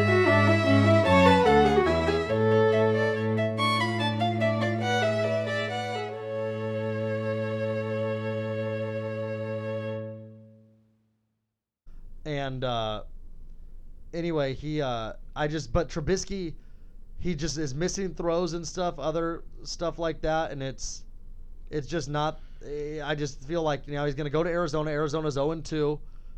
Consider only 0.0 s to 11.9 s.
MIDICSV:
0, 0, Header, 1, 5, 480
1, 0, Start_track
1, 0, Key_signature, 3, "major"
1, 0, Tempo, 396825
1, 1292, Time_signature, 3, 2, 24, 8
1, 2257, Tempo, 422833
1, 6097, Tempo, 483092
1, 9937, Tempo, 474684
1, 12717, End_track
2, 0, Start_track
2, 0, Title_t, "Violin"
2, 0, Program_c, 0, 40
2, 80, Note_on_c, 0, 76, 61
2, 177, Note_off_c, 0, 76, 0
2, 329, Note_on_c, 0, 76, 64
2, 426, Note_off_c, 0, 76, 0
2, 563, Note_on_c, 0, 76, 64
2, 660, Note_off_c, 0, 76, 0
2, 797, Note_on_c, 0, 76, 57
2, 894, Note_off_c, 0, 76, 0
2, 1037, Note_on_c, 0, 76, 60
2, 1133, Note_off_c, 0, 76, 0
2, 1271, Note_on_c, 0, 81, 62
2, 1368, Note_off_c, 0, 81, 0
2, 1519, Note_on_c, 0, 81, 57
2, 1615, Note_off_c, 0, 81, 0
2, 1761, Note_on_c, 0, 78, 57
2, 1857, Note_off_c, 0, 78, 0
2, 1999, Note_on_c, 0, 78, 56
2, 2096, Note_off_c, 0, 78, 0
2, 2250, Note_on_c, 0, 80, 48
2, 2342, Note_off_c, 0, 80, 0
2, 2489, Note_on_c, 0, 80, 49
2, 2580, Note_off_c, 0, 80, 0
2, 2737, Note_on_c, 0, 73, 47
2, 2828, Note_off_c, 0, 73, 0
2, 2987, Note_on_c, 0, 73, 45
2, 3078, Note_off_c, 0, 73, 0
2, 3228, Note_on_c, 0, 76, 61
2, 3319, Note_off_c, 0, 76, 0
2, 3479, Note_on_c, 0, 74, 59
2, 3713, Note_off_c, 0, 74, 0
2, 3723, Note_on_c, 0, 73, 48
2, 3814, Note_off_c, 0, 73, 0
2, 3969, Note_on_c, 0, 76, 53
2, 4059, Note_off_c, 0, 76, 0
2, 4210, Note_on_c, 0, 85, 71
2, 4450, Note_on_c, 0, 83, 57
2, 4467, Note_off_c, 0, 85, 0
2, 4666, Note_off_c, 0, 83, 0
2, 4672, Note_on_c, 0, 81, 60
2, 4763, Note_off_c, 0, 81, 0
2, 4905, Note_on_c, 0, 77, 58
2, 4996, Note_off_c, 0, 77, 0
2, 5140, Note_on_c, 0, 76, 56
2, 5231, Note_off_c, 0, 76, 0
2, 5373, Note_on_c, 0, 74, 62
2, 5464, Note_off_c, 0, 74, 0
2, 5600, Note_on_c, 0, 78, 64
2, 5843, Note_on_c, 0, 76, 55
2, 5860, Note_off_c, 0, 78, 0
2, 6310, Note_off_c, 0, 76, 0
2, 6316, Note_on_c, 0, 74, 50
2, 6541, Note_off_c, 0, 74, 0
2, 6547, Note_on_c, 0, 78, 42
2, 6792, Note_off_c, 0, 78, 0
2, 7040, Note_on_c, 0, 73, 38
2, 10702, Note_off_c, 0, 73, 0
2, 12717, End_track
3, 0, Start_track
3, 0, Title_t, "Violin"
3, 0, Program_c, 1, 40
3, 0, Note_on_c, 1, 76, 79
3, 1258, Note_off_c, 1, 76, 0
3, 1295, Note_on_c, 1, 81, 86
3, 1756, Note_off_c, 1, 81, 0
3, 1762, Note_on_c, 1, 78, 74
3, 2246, Note_off_c, 1, 78, 0
3, 2259, Note_on_c, 1, 76, 65
3, 2746, Note_on_c, 1, 73, 54
3, 2763, Note_off_c, 1, 76, 0
3, 3961, Note_off_c, 1, 73, 0
3, 4205, Note_on_c, 1, 74, 41
3, 4451, Note_on_c, 1, 77, 36
3, 4468, Note_off_c, 1, 74, 0
3, 4677, Note_on_c, 1, 74, 37
3, 4694, Note_off_c, 1, 77, 0
3, 4912, Note_on_c, 1, 77, 40
3, 4929, Note_off_c, 1, 74, 0
3, 5137, Note_off_c, 1, 77, 0
3, 5144, Note_on_c, 1, 74, 41
3, 5368, Note_on_c, 1, 77, 43
3, 5385, Note_off_c, 1, 74, 0
3, 5599, Note_off_c, 1, 77, 0
3, 5606, Note_on_c, 1, 74, 43
3, 5844, Note_on_c, 1, 76, 42
3, 5861, Note_off_c, 1, 74, 0
3, 6087, Note_on_c, 1, 74, 36
3, 6103, Note_off_c, 1, 76, 0
3, 6318, Note_on_c, 1, 76, 38
3, 6333, Note_off_c, 1, 74, 0
3, 6547, Note_off_c, 1, 76, 0
3, 6553, Note_on_c, 1, 74, 34
3, 6795, Note_on_c, 1, 76, 29
3, 6810, Note_off_c, 1, 74, 0
3, 7032, Note_off_c, 1, 76, 0
3, 7038, Note_on_c, 1, 73, 34
3, 10701, Note_off_c, 1, 73, 0
3, 12717, End_track
4, 0, Start_track
4, 0, Title_t, "Viola"
4, 0, Program_c, 2, 41
4, 93, Note_on_c, 2, 66, 84
4, 328, Note_on_c, 2, 62, 84
4, 346, Note_off_c, 2, 66, 0
4, 573, Note_on_c, 2, 64, 84
4, 591, Note_off_c, 2, 62, 0
4, 804, Note_off_c, 2, 64, 0
4, 811, Note_on_c, 2, 61, 84
4, 1037, Note_off_c, 2, 61, 0
4, 1044, Note_on_c, 2, 64, 89
4, 1281, Note_off_c, 2, 64, 0
4, 1291, Note_on_c, 2, 73, 107
4, 1523, Note_on_c, 2, 71, 94
4, 1541, Note_off_c, 2, 73, 0
4, 1760, Note_on_c, 2, 69, 88
4, 1778, Note_off_c, 2, 71, 0
4, 1992, Note_on_c, 2, 68, 78
4, 2010, Note_off_c, 2, 69, 0
4, 2135, Note_on_c, 2, 66, 79
4, 2153, Note_off_c, 2, 68, 0
4, 2251, Note_on_c, 2, 64, 80
4, 2269, Note_off_c, 2, 66, 0
4, 2491, Note_off_c, 2, 64, 0
4, 2498, Note_on_c, 2, 68, 76
4, 2589, Note_off_c, 2, 68, 0
4, 2737, Note_on_c, 2, 69, 80
4, 3933, Note_off_c, 2, 69, 0
4, 4202, Note_on_c, 2, 62, 43
4, 4434, Note_on_c, 2, 65, 38
4, 4451, Note_off_c, 2, 62, 0
4, 4666, Note_on_c, 2, 62, 37
4, 4683, Note_off_c, 2, 65, 0
4, 4907, Note_on_c, 2, 65, 37
4, 4924, Note_off_c, 2, 62, 0
4, 5132, Note_off_c, 2, 65, 0
4, 5139, Note_on_c, 2, 62, 40
4, 5369, Note_on_c, 2, 65, 40
4, 5386, Note_off_c, 2, 62, 0
4, 5594, Note_off_c, 2, 65, 0
4, 5601, Note_on_c, 2, 71, 49
4, 5841, Note_on_c, 2, 68, 42
4, 5858, Note_off_c, 2, 71, 0
4, 6094, Note_on_c, 2, 71, 36
4, 6109, Note_off_c, 2, 68, 0
4, 6315, Note_on_c, 2, 68, 35
4, 6330, Note_off_c, 2, 71, 0
4, 6547, Note_off_c, 2, 68, 0
4, 6553, Note_on_c, 2, 71, 31
4, 6798, Note_on_c, 2, 68, 27
4, 6813, Note_off_c, 2, 71, 0
4, 7038, Note_off_c, 2, 68, 0
4, 7044, Note_on_c, 2, 69, 37
4, 10704, Note_off_c, 2, 69, 0
4, 12717, End_track
5, 0, Start_track
5, 0, Title_t, "Cello"
5, 0, Program_c, 3, 42
5, 0, Note_on_c, 3, 44, 75
5, 278, Note_off_c, 3, 44, 0
5, 333, Note_on_c, 3, 44, 79
5, 757, Note_off_c, 3, 44, 0
5, 811, Note_on_c, 3, 44, 76
5, 1233, Note_off_c, 3, 44, 0
5, 1287, Note_on_c, 3, 42, 80
5, 1705, Note_off_c, 3, 42, 0
5, 1763, Note_on_c, 3, 38, 69
5, 2197, Note_off_c, 3, 38, 0
5, 2249, Note_on_c, 3, 40, 61
5, 2682, Note_off_c, 3, 40, 0
5, 2738, Note_on_c, 3, 45, 62
5, 3171, Note_off_c, 3, 45, 0
5, 3226, Note_on_c, 3, 45, 51
5, 3656, Note_off_c, 3, 45, 0
5, 3716, Note_on_c, 3, 45, 58
5, 4145, Note_off_c, 3, 45, 0
5, 4208, Note_on_c, 3, 45, 47
5, 6766, Note_off_c, 3, 45, 0
5, 7041, Note_on_c, 3, 45, 36
5, 10703, Note_off_c, 3, 45, 0
5, 12717, End_track
0, 0, End_of_file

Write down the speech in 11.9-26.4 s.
And uh, anyway, he uh, I just but Trubisky, he just is missing throws and stuff, other stuff like that, and it's it's just not. eh, I just feel like you know he's going to go to Arizona. Arizona's 0 2.